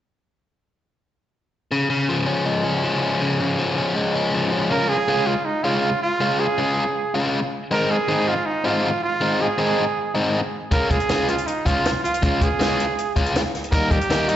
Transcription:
1.71 overdriven electric guitar C#3
1.90 overdriven electric guitar C#3
2.09 overdriven electric guitar F3
2.26 overdriven electric guitar C#4
2.46 overdriven electric guitar G#3
2.64 overdriven electric guitar C#4
2.84 overdriven electric guitar F3
3.02 overdriven electric guitar C#4
3.21 overdriven electric guitar C#3
3.40 overdriven electric guitar C#3
3.58 overdriven electric guitar F3
3.78 overdriven electric guitar C#4
3.96 overdriven electric guitar G#3
4.15 overdriven electric guitar C#4
4.34 overdriven electric guitar F3
4.52 overdriven electric guitar C#4
4.71 overdriven electric guitar C#3 G#3 C#4 F4, trumpet A#4
4.89 trumpet G#4
5.08 overdriven electric guitar C#3 G#3 C#4 F4
5.26 trumpet F4
5.45 trumpet D#4
5.64 overdriven electric guitar C#3 G#3 C#4 F4, trumpet F4
6.02 trumpet F4
6.20 overdriven electric guitar C#3 G#3 C#4 F4
6.39 trumpet G#4
6.58 overdriven electric guitar C#3 G#3 C#4 F4
7.14 overdriven electric guitar C#3 G#3 C#4 F4
7.71 overdriven electric guitar D#3 G#3 C4 D#4, trumpet A#4
7.91 trumpet G#4
8.08 overdriven electric guitar D#3 G#3 C4 D#4
8.28 trumpet F4
8.46 trumpet D#4
8.64 overdriven electric guitar D#3 G#3 C4 D#4, trumpet F4
9.03 trumpet F4
9.21 overdriven electric guitar D#3 G#3 C4 D#4
9.41 trumpet G#4
9.58 overdriven electric guitar D#3 G#3 C4 D#4
10.15 overdriven electric guitar D#3 G#3 C4 D#4
10.71 overdriven electric guitar C#3 G#3 C#4 F4, trumpet A#4, kick, closed hi-hat
10.90 trumpet G#4, kick, closed hi-hat
11.00 closed hi-hat
11.09 overdriven electric guitar C#3 G#3 C#4 F4, snare, closed hi-hat
11.28 trumpet F4, closed hi-hat
11.38 closed hi-hat
11.47 trumpet D#4, closed hi-hat
11.66 overdriven electric guitar C#3 G#3 C#4 F4, trumpet F4, kick, closed hi-hat
11.85 snare, closed hi-hat
12.04 trumpet F4, closed hi-hat
12.14 closed hi-hat
12.22 overdriven electric guitar C#3 G#3 C#4 F4, kick, closed hi-hat
12.42 trumpet G#4, kick, closed hi-hat
12.59 overdriven electric guitar C#3 G#3 C#4 F4, snare, closed hi-hat
12.80 closed hi-hat
12.98 closed hi-hat
13.16 overdriven electric guitar C#3 G#3 C#4 F4, kick, closed hi-hat
13.26 closed hi-hat
13.36 snare, closed hi-hat
13.55 snare, closed hi-hat
13.64 closed hi-hat
13.72 overdriven electric guitar D#3 G3 A#3 D#4, trumpet A#4, kick, closed hi-hat
13.91 trumpet G4, kick, closed hi-hat
14.01 closed hi-hat
14.10 overdriven electric guitar D#3 G3 A#3 D#4, snare, closed hi-hat
14.29 trumpet D#4, closed hi-hat

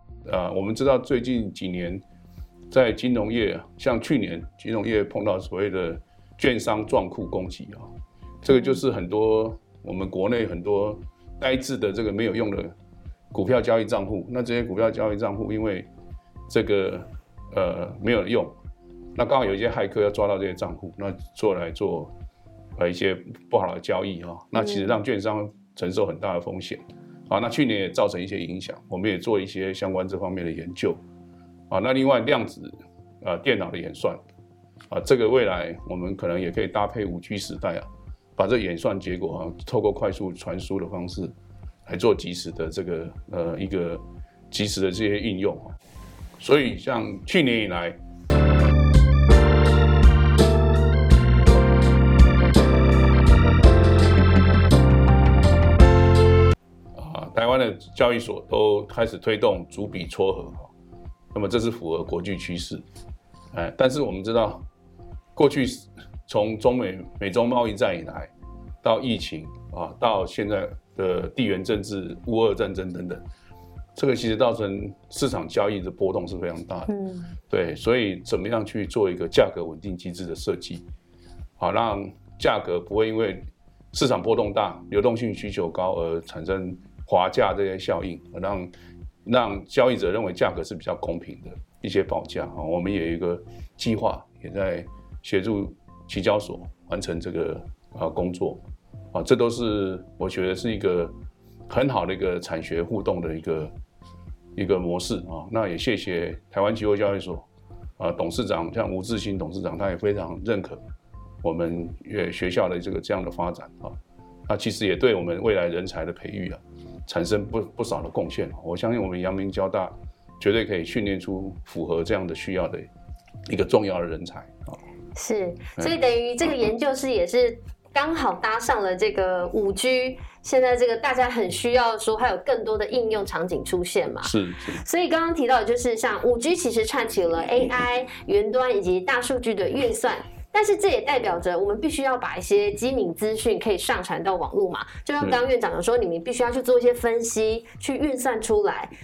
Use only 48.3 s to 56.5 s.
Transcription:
Already playing: fingered electric bass D2, grand piano C3 C4 D4 F#4 A4 D5, tonewheel organ F#3 C4 E4 A4
48.59 tonewheel organ D5, closed hi-hat
48.94 fingered electric bass C#2, tonewheel organ C5, kick, closed hi-hat, tambourine
49.12 tonewheel organ D5
49.28 fingered electric bass D2, grand piano D3 A#3 F4 G4 A4 D5, tonewheel organ A#3 F4 A4 C5, kick, closed hi-hat, tambourine
49.65 tonewheel organ A#4, closed hi-hat, tambourine
49.87 tonewheel organ A4
50.03 tonewheel organ G4, kick, closed hi-hat
50.38 grand piano A#3 F4 G4 A4 E5, tonewheel organ A4, snare, closed hi-hat, tambourine
50.74 tonewheel organ A#4, closed hi-hat
50.92 tonewheel organ C5
51.10 fingered electric bass B1, tonewheel organ A3 A#3 F4, kick, closed hi-hat, tambourine
51.44 fingered electric bass C2, grand piano C3 A#3 C4 F4, tonewheel organ F3 A#3 D4, kick, closed hi-hat, tambourine
51.48 grand piano G4 A#4
51.55 grand piano C5
51.82 closed hi-hat, tambourine
52.18 tonewheel organ D5, kick, closed hi-hat
52.38 tonewheel organ C5
52.54 fingered electric bass C2, grand piano C3 A#3 D4 D#4 G4 C5, tonewheel organ E3, snare, closed hi-hat, tambourine
52.58 tonewheel organ A#3 D4 D5
52.63 grand piano E4
52.92 closed hi-hat
53.13 tonewheel organ C5
53.26 fingered electric bass E1, kick, closed hi-hat, tambourine
53.31 tonewheel organ A#4
53.63 fingered electric bass F1, tonewheel organ G3 A4 E5, grand piano A3 E4 F4 G4 C5, kick, snare, tambourine
53.82 snare
53.99 snare, tambourine
54.03 tonewheel organ C5
54.18 high tom
54.36 high tom
54.54 mid tom
54.71 fingered electric bass C2, grand piano C3 A#3 D4 F4 G4 C5, tonewheel organ F3 A#3 D4, mid tom, tambourine
54.90 mid tom
55.08 grand piano G5, mid tom
55.26 floor tom
55.43 fingered electric bass E1, grand piano D5, floor tom, tambourine
55.62 floor tom
55.79 fingered electric bass F1, tonewheel organ A3 C4 F4, grand piano C4 F4 A4, kick, crash, tambourine
56.15 saxophone section A4, ride bell, tambourine

